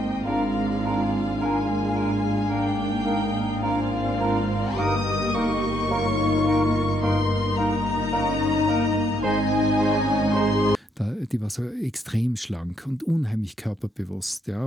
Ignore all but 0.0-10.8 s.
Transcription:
0.00 0.22 G#1 soft
0.00 0.22 G#2 soft
0.00 0.31 D#3 soft
0.00 2.22 G#3 soft
0.00 0.26 A#3 soft
0.00 1.38 C4 soft
0.00 0.22 D#4 soft
0.00 0.26 D#4 soft
0.00 3.77 G#4 soft
0.00 0.26 C5 soft
0.00 0.31 C5 soft
0.00 0.24 D#5 soft
0.00 0.31 D#5 soft
0.00 0.23 G5 medium
0.00 0.27 G5 soft
0.25 4.74 G#1 soft
0.25 2.50 G#2 soft
0.25 4.74 G#2 soft
0.25 1.40 G#3 soft
0.25 0.42 A#3 soft
0.25 4.62 D4 soft
0.25 0.43 D4 soft
0.25 2.47 F4 soft
0.25 0.42 A#4 soft
0.25 0.84 A#4 soft
0.25 1.42 D5 soft
0.25 1.39 F5 medium
0.25 1.42 F5 soft
0.66 2.87 A#3 soft
0.85 1.02 A#3 soft
0.85 1.01 D4 soft
0.85 3.63 G#4 soft
0.85 1.01 A#4 soft
1.40 2.48 G#3 soft
1.40 4.62 A#3 soft
1.40 1.59 A#3 soft
1.40 1.58 D4 soft
1.40 1.57 A#4 soft
1.40 3.59 F5 soft
1.40 2.50 G#5 medium
1.40 2.24 G#5 soft
1.78 4.01 D5 soft
1.95 2.12 A#3 soft
1.95 2.12 D4 soft
1.95 2.11 A#4 soft
2.50 4.83 G#2 soft
2.50 2.66 A#3 soft
2.50 3.63 A#3 soft
2.50 3.07 D4 soft
2.50 2.68 D4 soft
2.50 2.66 A#4 soft
2.50 3.63 G5 medium
2.50 3.64 G5 soft
2.88 5.15 A#3 soft
3.06 3.22 A#3 soft
3.06 3.23 D4 soft
3.06 3.63 D#4 soft
3.06 3.22 A#4 soft
3.25 4.38 A#4 soft
3.62 3.79 A#3 soft
3.62 4.78 C4 soft
3.62 4.83 D4 soft
3.62 3.81 D4 soft
3.62 4.78 F4 soft
3.62 4.20 G#4 soft
3.62 3.78 A#4 soft
3.62 4.76 D5 soft
3.62 4.75 F5 medium
3.62 4.79 F5 soft
4.02 4.83 D5 soft
4.20 4.36 A#3 soft
4.20 4.38 D4 soft
4.20 4.76 A#4 soft
4.20 4.37 A#4 soft
4.40 5.53 A#4 soft
4.77 9.20 G1 soft
4.77 9.20 G2 soft
4.77 7.00 G2 soft
4.77 4.94 A#3 soft
4.77 5.90 A#3 soft
4.77 9.20 A#3 soft
4.77 9.20 D#4 soft
4.77 4.95 D#4 soft
4.77 5.89 G4 soft
4.77 5.89 A#4 soft
4.77 4.94 A#4 medium
4.77 5.91 D#5 soft
4.77 5.35 D#6 medium
4.77 5.36 D#6 medium
5.16 7.38 A#3 soft
5.33 5.51 A#3 soft
5.33 5.53 D#4 soft
5.33 5.52 A#4 soft
5.33 7.01 C#6 medium
5.54 6.64 A#4 soft
5.90 6.07 A#3 soft
5.90 7.00 A#3 soft
5.90 8.12 D#4 soft
5.90 6.09 D#4 soft
5.90 7.02 F4 soft
5.90 6.46 A#4 soft
5.90 6.07 A#4 soft
5.90 6.47 C#5 soft
6.28 8.48 D#5 soft
6.47 6.63 A#3 soft
6.47 6.65 D#4 soft
6.47 6.63 A#4 soft
6.47 7.00 A#4 soft
6.65 7.75 A#4 soft
7.01 9.28 G2 soft
7.01 7.19 A#3 soft
7.01 9.23 D#4 medium
7.01 7.21 D#4 soft
7.01 8.10 A#4 soft
7.01 7.19 A#4 soft
7.01 7.56 C6 medium
7.39 9.28 A#3 soft
7.57 7.74 A#3 soft
7.57 7.75 D#4 soft
7.57 7.74 A#4 soft
7.57 8.94 A#5 medium
7.57 9.24 A#5 medium
7.76 8.85 A#4 soft
8.12 8.29 A#3 soft
8.12 8.67 C#4 medium
8.12 10.75 D#4 soft
8.12 8.30 D#4 soft
8.12 8.28 A#4 soft
8.12 9.23 D#5 soft
8.50 10.69 D#5 soft
8.68 8.84 A#3 soft
8.68 9.24 A#3 medium
8.68 8.86 D#4 soft
8.68 8.84 A#4 soft
8.86 9.28 A#4 soft
9.22 10.75 G#1 medium
9.22 10.75 G#2 medium
9.22 10.75 G#2 soft
9.22 9.40 G#3 medium
9.22 10.75 C4 medium
9.22 9.80 C4 medium
9.22 10.75 D#4 medium
9.22 10.33 D#4 medium
9.22 9.41 D#4 medium
9.22 10.32 G#4 medium
9.22 9.39 C5 medium
9.22 10.33 D#5 medium
9.22 10.32 G#5 medium
9.22 10.36 G#5 medium
9.60 10.75 C4 soft
9.79 9.96 G#3 soft
9.79 10.35 C#4 soft
9.79 9.97 D#4 soft
9.79 9.95 C5 soft
9.97 10.75 G#4 soft
10.33 10.51 G#3 medium
10.33 10.51 D#4 soft
10.33 10.75 D#4 medium
10.33 10.75 G#4 medium
10.33 10.75 C5 medium
10.33 10.75 C5 soft
10.33 10.50 C5 soft
10.33 10.75 C6 medium
10.70 10.75 D#5 soft

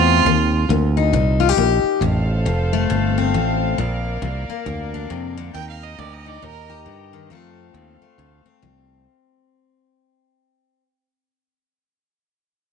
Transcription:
0.00 0.24 E2 loud
0.00 0.24 A3 medium
0.00 0.26 C4 medium
0.00 0.67 F4 loud
0.25 0.68 D#2 medium
0.25 0.67 D#3 medium
0.69 1.12 D2 loud
0.69 1.11 A#3 medium
0.97 2.00 D#4 medium
1.13 1.56 C2 loud
1.13 1.54 A#2 medium
1.40 1.49 F4 medium
1.49 2.02 G4 medium
1.57 1.82 A#1 medium
1.57 1.99 A#3 medium
1.84 muted fingered electric bass stroke soft
2.01 2.44 A1 medium
2.01 2.43 F2 medium
2.01 3.77 A4 medium
2.01 3.76 C5 medium
2.01 5.51 F5 medium
2.46 2.89 F1 loud
2.46 2.87 F3 medium
2.73 3.76 A3 medium
2.90 3.33 G1 loud
2.90 3.31 C3 medium
3.18 3.79 C4 medium
3.34 3.77 A1 loud
3.34 3.75 F3 medium
3.77 4.21 A#1 medium
3.77 4.19 A#2 medium
3.77 5.52 A#3 medium
3.77 5.52 A#4 medium
3.77 5.52 D5 medium
4.22 4.47 C2 loud
4.22 4.63 F3 medium
4.49 5.53 A#3 medium
4.49 muted fingered electric bass stroke soft
4.66 5.09 D2 loud
4.66 5.07 F2 medium
4.94 5.53 D4 medium
5.10 5.53 F2 loud
5.10 5.37 C3 medium
5.37 5.55 D3 medium
5.54 5.97 D#2 medium
5.54 5.95 D#3 medium
5.54 7.28 D#4 medium
5.54 7.28 D#5 medium
5.54 7.29 G5 medium
5.54 5.68 G5 loud
5.54 7.29 A#5 medium
5.70 5.85 F5 medium
5.84 6.00 D#5 medium
5.99 6.41 D2 loud
5.99 6.39 A#3 medium
5.99 6.15 D5 medium
6.14 6.30 D#5 loud
6.26 7.29 D#4 medium
6.26 6.45 D5 loud
6.42 6.85 D#2 loud
6.42 6.83 A#2 medium
6.42 6.69 A#4 loud
6.70 7.29 G4 medium
6.86 7.29 G2 medium
6.86 7.13 D3 medium
7.13 7.30 D#3 medium
7.29 7.71 F2 medium
7.29 7.73 F2 medium
7.29 7.73 F3 medium
7.29 8.01 A3 medium
7.29 8.44 C4 medium
7.29 9.04 A4 medium
7.29 9.06 A4 medium
7.29 9.04 C5 medium
7.29 9.04 F5 medium
7.74 7.99 D#2 loud
7.74 8.15 F3 medium
8.02 9.05 A3 medium
8.18 8.43 D2 loud
8.18 8.59 C3 medium
8.46 10.83 C4 medium
8.62 9.06 C2 loud
8.62 9.03 F3 medium

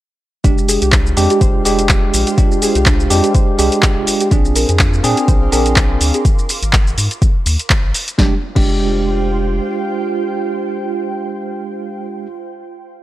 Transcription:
0.44 0.78 F1 loud
0.44 1.14 G#3 medium
0.44 0.47 D4 loud
0.44 1.14 D4 medium
0.44 4.96 F4 medium
0.44 1.14 G4 medium
0.44 kick loud
0.44 closed hi-hat medium
0.44 shaker soft
0.58 shaker soft
0.64 5.09 C5 medium
0.68 0.76 G#4 loud
0.68 open hi-hat loud
0.68 shaker medium
0.82 1.13 C2 loud
0.82 0.88 G4 medium
0.82 closed hi-hat medium
0.82 shaker soft
0.92 1.01 D4 medium
0.92 kick loud
0.92 clap loud
0.92 closed hi-hat medium
0.92 shaker soft
1.06 shaker soft
1.17 1.28 F2 medium
1.17 1.63 G#3 loud
1.17 1.63 D4 medium
1.17 1.63 G4 loud
1.17 open hi-hat loud
1.17 shaker medium
1.30 1.34 G4 medium
1.30 closed hi-hat medium
1.30 shaker soft
1.41 1.61 F1 medium
1.41 1.44 C5 loud
1.41 kick loud
1.41 closed hi-hat medium
1.41 shaker soft
1.65 2.10 F1 loud
1.65 2.35 G#3 medium
1.65 2.35 D4 medium
1.65 2.35 G4 loud
1.65 1.73 G#4 loud
1.65 open hi-hat loud
1.65 shaker medium
1.79 closed hi-hat medium
1.79 shaker soft
1.89 kick loud
1.89 clap loud
1.89 closed hi-hat medium
1.89 shaker soft
2.14 2.24 A#1 loud
2.14 open hi-hat loud
2.14 shaker medium
2.27 2.31 G4 medium
2.27 closed hi-hat medium
2.27 shaker soft
2.37 3.08 G#3 medium
2.37 3.08 D4 medium
2.37 2.41 D4 loud
2.37 3.08 G4 medium
2.37 kick loud
2.37 closed hi-hat medium
2.37 shaker soft
2.52 shaker soft
2.62 2.70 G#4 loud
2.62 open hi-hat loud
2.62 shaker medium
2.75 3.07 C2 loud
2.75 2.82 G4 medium
2.75 closed hi-hat medium
2.75 shaker soft
2.86 2.94 D4 medium
2.86 kick loud
2.86 clap loud
2.86 closed hi-hat medium
2.86 shaker soft
3.00 shaker soft
3.10 3.21 F2 medium
3.10 3.56 G#3 loud
3.10 3.56 D4 loud
3.10 3.56 G4 loud
3.10 open hi-hat loud
3.10 shaker medium
3.24 3.28 G4 medium
3.24 closed hi-hat medium
3.24 shaker soft
3.35 3.38 C5 loud
3.35 kick loud
3.35 closed hi-hat medium
3.35 shaker soft
3.58 3.69 C2 medium
3.58 4.29 G#3 medium
3.58 4.29 D4 medium
3.58 4.29 G4 loud
3.58 3.67 G#4 loud
3.58 open hi-hat loud
3.58 shaker medium
3.72 closed hi-hat medium
3.72 shaker soft
3.83 kick loud
3.83 clap loud
3.83 closed hi-hat medium
3.83 shaker soft
3.96 4.05 F1 medium
4.07 open hi-hat loud
4.07 shaker medium
4.21 4.25 G4 medium
4.21 closed hi-hat medium
4.21 shaker soft
4.31 4.65 A#1 loud
4.31 5.01 C4 medium
4.31 4.35 D4 loud
4.31 5.01 D4 medium
4.31 5.02 G#4 medium
4.31 6.25 A#4 medium
4.31 kick loud
4.31 closed hi-hat medium
4.31 shaker soft
4.45 shaker soft
4.50 6.25 F5 medium
4.56 4.63 A#4 loud
4.56 open hi-hat loud
4.56 shaker medium
4.69 5.01 F2 loud
4.69 4.75 G#4 medium
4.69 6.25 C6 medium
4.69 closed hi-hat medium
4.69 shaker soft
4.79 4.88 D4 medium
4.79 kick loud
4.79 clap loud
4.79 closed hi-hat medium
4.79 shaker soft
4.92 6.25 D6 medium
4.92 shaker soft
5.04 5.15 A#2 medium
5.04 5.50 C4 loud
5.04 5.50 D4 loud
5.04 5.50 G#4 loud
5.04 open hi-hat loud
5.04 shaker medium
5.17 5.22 G#4 medium
5.17 closed hi-hat medium
5.17 shaker soft
5.28 5.48 A#1 medium
5.28 5.31 C5 loud
5.28 kick loud
5.28 closed hi-hat medium
5.28 shaker soft
5.52 5.97 A#1 medium
5.52 6.22 C4 medium
5.52 6.22 D4 medium
5.52 6.23 G#4 loud
5.52 5.60 A#4 loud
5.52 open hi-hat loud
5.52 shaker medium
5.66 closed hi-hat medium
5.66 shaker soft
5.76 kick loud
5.76 clap loud
5.76 closed hi-hat medium
5.76 shaker soft
6.01 6.11 D2 loud
6.01 open hi-hat loud
6.01 shaker medium
6.14 6.18 G#4 medium
6.14 closed hi-hat medium
6.14 shaker soft
6.25 kick loud
6.25 closed hi-hat medium
6.25 shaker soft
6.39 shaker soft
6.49 open hi-hat loud
6.49 shaker medium
6.62 6.94 G#1 loud
6.62 closed hi-hat medium
6.62 shaker soft
6.73 kick loud
6.73 clap loud
6.73 closed hi-hat medium
6.73 shaker soft
6.87 shaker soft
6.98 7.08 G#2 medium
6.98 open hi-hat loud
6.98 shaker medium
7.11 closed hi-hat medium
7.11 shaker soft
7.22 kick loud
7.22 closed hi-hat medium
7.22 shaker soft
7.46 7.57 D#2 medium
7.46 open hi-hat loud
7.46 shaker medium
7.59 closed hi-hat medium
7.59 shaker soft
7.70 kick loud
7.70 clap loud
7.70 closed hi-hat medium
7.70 shaker soft
7.84 7.92 G#1 medium
7.94 open hi-hat loud
7.94 shaker medium
8.08 closed hi-hat medium
8.08 shaker soft
8.18 8.33 F1 loud
8.18 8.33 G#3 medium
8.18 8.33 D4 medium
8.18 11.88 F4 medium
8.18 8.33 G4 medium
8.18 kick loud
8.18 snare medium
8.26 11.96 C5 medium
8.34 12.04 G5 medium
8.56 9.60 F1 loud
8.56 12.25 G#3 medium
8.56 12.26 D4 medium
8.56 8.69 D4 medium
8.56 12.26 G4 loud
8.56 kick loud
8.56 crash medium

